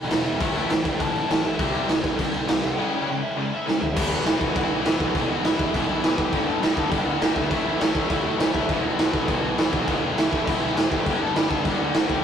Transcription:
Already playing: E3
0.10 E1 E2 B2 E3 G#3 B3 E4 G#4 E5, snare, crash
0.26 E1 G#4 E5, crash
0.39 A1 A2 E3 A3 C#4 E4 G4 E5, kick, crash
0.55 A1 B4 G5, crash
0.69 A1 A2 E3 A3 C#4 E4 B4 G5, snare, crash
0.85 B4 G5, kick, crash
0.99 A1 A2 E3 A3 C#4 E4 C#5 A5, kick, crash
1.14 A1 C#5 A5, crash
1.29 A1 A2 E3 A3 C#4 E4 C#5 A5, snare, crash
1.45 A1 E5, crash
1.58 C2 C3 E3 G3 C4 E4, kick, crash
1.75 crash
1.88 C2 C3 E3 G3 C4 E4, snare, crash
2.04 C2, kick, crash
2.18 C2 C3 E3 G3 C4 E4, kick, crash
2.34 C2, crash
2.47 C2 C3 E3 G3 C4 E4, snare, crash
2.63 C2 G5, crash
2.77 C#3 G#3 C#4 E4
3.07 C#3 G#3 C#4 E4
3.23 E5
3.37 C#3 G#3 C#4 E4 D5
3.53 E5
3.66 C#3 G#3 C#4 E4 C#5, snare
3.81 E4 E5, floor tom
3.96 E1 E2 B2 E3 G#3 B3 E4 E5, kick, crash
4.11 E1 F#4 F#5
4.26 E1 E2 B2 E3 G#3 B3 E4, snare, crash
4.41 E1, kick
4.56 E1 E2 B2 E3 G#3 B3 E4 F#4 F#5, kick, crash
4.71 B1
4.77 G#4 G#5
4.85 E1 E2 B2 E3 G#3 B3 E4, snare, crash
4.99 B1 F#4 F#5, kick
5.14 E1 E2 B2 E3 G#3 B3 E4 G#4 G#5, kick, crash
5.29 E1 F#4 F#5
5.44 E1 E2 B2 E3 G#3 B3 E4 E5, snare, crash
5.59 E1, kick
5.73 E1 E2 B2 E3 G#3 B3 E4 E5, kick, crash
5.88 B1
6.02 E1 E2 B2 E3 G#3 B3 E4 G#4 G#5, snare, crash
6.17 B1 G4 G5, kick
6.31 G1 G2 D3 G3 B3 D4, kick, crash
6.47 G1 A4 A5
6.61 G1 G2 D3 G3 B3 D4 B4 B5, snare, crash
6.75 G1 A4 A5, kick
6.90 G1 G2 D3 G3 B3 D4 G4 G5, kick, crash
7.05 D2 F#4 F#5
7.20 G1 G2 D3 G3 B3 D4, snare, crash
7.34 D2 E4 E5, kick
7.50 A1 A2 E3 A3 C#4 E4 E5, kick, crash
7.65 A1
7.78 A1 A2 E3 A3 C#4 E4 C#5, snare, crash
7.95 A1, kick
8.07 A1 A2 E3 A3 C#4 E4 E5, kick, crash
8.24 E2 F#4 F#5
8.39 A1 A2 E3 A3 C#4 E4 C#5, snare, crash
8.53 D#2 E4 E5, kick
8.68 E1 E2 B2 E3 G#3 B3 E4 E5, kick, crash
8.82 E1 F#4 F#5
8.98 E1 E2 B2 E3 G#3 B3 E4, snare, crash
9.14 E1, kick
9.27 E1 E2 B2 E3 G#3 B3 E4 F#4 F#5, kick, crash
9.43 B1
9.49 G#4 G#5
9.57 E1 E2 B2 E3 G#3 B3 E4, snare, crash
9.71 B1 F#4 F#5, kick
9.86 E1 E2 B2 E3 G#3 B3 E4 G#4 G#5, kick, crash
10.03 E1
10.16 E1 E2 B2 E3 G#3 B3 E4 E5, snare, crash
10.32 E1, kick
10.46 E1 E2 B2 E3 G#3 B3 E4 E5, kick, crash
10.62 B1
10.75 E1 E2 B2 E3 G#3 B3 E4 G#4 G#5, snare, crash
10.91 G#1 G4 G5, kick
11.06 G1 G2 D3 G3 B3 D4, kick, crash
11.21 G1 A4 A5
11.35 G1 G2 D3 G3 B3 D4 B4 B5, snare, crash
11.50 G1 A4 A5, kick
11.64 G1 G2 D3 G3 B3 D4 G4 G5, kick, crash
11.79 D2 F#4 F#5
11.94 G1 G2 D3 G3 B3 D4, snare, crash
12.10 D2 G4 G5, kick

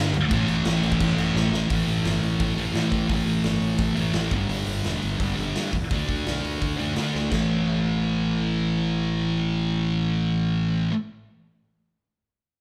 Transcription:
Already playing: G2 D3 G3
0.13 D2, crash
0.28 A1 A2 E3, kick, crash
0.34 A3
0.48 A1, crash
0.65 A1, snare, crash
0.75 snare
0.83 A1, crash
0.92 kick
1.00 A1, kick, crash
1.18 A1, snare, crash
1.34 A1, snare
1.51 A1, snare
1.68 A1 A2 E3, kick, open hi-hat
1.73 A3
1.87 A1, open hi-hat
2.04 G1, snare, open hi-hat
2.15 snare
2.22 A1, open hi-hat
2.40 A1, kick, open hi-hat
2.56 A1 E3 A3, open hi-hat
2.61 A2
2.73 A2 E3, snare, open hi-hat
2.78 A3
2.92 A1, kick, open hi-hat
3.08 A1 A2 E3, kick, open hi-hat
3.14 A3
3.26 A1, open hi-hat
3.44 G1, snare, open hi-hat
3.54 snare
3.61 A1, open hi-hat
3.78 A1, kick, open hi-hat
3.96 A1 E3 A3, open hi-hat
4.01 A2
4.13 A1 A2 E3, snare, open hi-hat
4.19 A3
4.31 G1 G2 D3, kick, open hi-hat
4.37 G3
4.49 G1, open hi-hat
4.67 G1, open hi-hat
4.84 E1, snare, open hi-hat
4.94 snare
5.02 G1, open hi-hat
5.18 G1 G2 D3, kick, open hi-hat
5.23 G3
5.35 G1 D3 G3, open hi-hat
5.41 G2
5.55 G2, snare, open hi-hat
5.73 E2, kick, open hi-hat
5.90 D2 D3 A3, kick, open hi-hat
5.94 D4
6.09 D2, kick, open hi-hat
6.26 B1, snare, open hi-hat
6.36 snare
6.44 D2, open hi-hat
6.61 D2, kick, open hi-hat
6.77 D2 A3 D4, open hi-hat
6.82 D3
6.94 D3 A3, snare, open hi-hat
7.00 D4
7.15 D2, snare
7.30 A1 A2 E3 A3, kick, snare, china

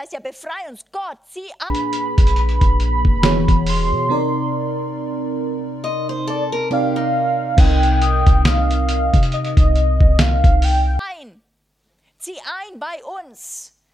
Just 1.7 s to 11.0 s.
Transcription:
Already playing: A#2 A#3 D4 G#4 B4 B5
1.75 closed hi-hat
1.93 closed hi-hat
2.18 A#1, kick, closed hi-hat
2.27 closed hi-hat
2.36 B5, closed hi-hat
2.49 closed hi-hat
2.61 A#1, kick, closed hi-hat
2.80 closed hi-hat
3.05 E1, kick
3.23 E3 B3 F#4 G#4 C#5, snare, closed hi-hat
3.48 E1, kick, closed hi-hat
3.66 C6, open hi-hat
3.92 B2
4.09 C3 C4 D#4 A#4 D5 A#5
5.84 D#5 C6
6.09 C5
6.27 A4 D5
6.52 A#4
6.70 C3 C4 D#4 G4 A#4 D5 F5
6.96 D#4
7.57 C2 C3 C4 D#4 A#4 D#5 G5, kick, closed hi-hat, crash
7.83 closed hi-hat
8.02 D#6, closed hi-hat
8.27 C2, kick, closed hi-hat
8.45 F5, snare, closed hi-hat
8.71 closed hi-hat
8.89 closed hi-hat
9.14 C3, kick, closed hi-hat
9.23 closed hi-hat
9.32 D#5, closed hi-hat
9.44 closed hi-hat
9.57 C2, kick, closed hi-hat
9.75 closed hi-hat
10.00 C2, kick
10.19 F5, snare, closed hi-hat
10.44 C2, kick, closed hi-hat
10.62 G5, open hi-hat

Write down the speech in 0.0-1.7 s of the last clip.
heißt ja, befrei uns, Gott, zieh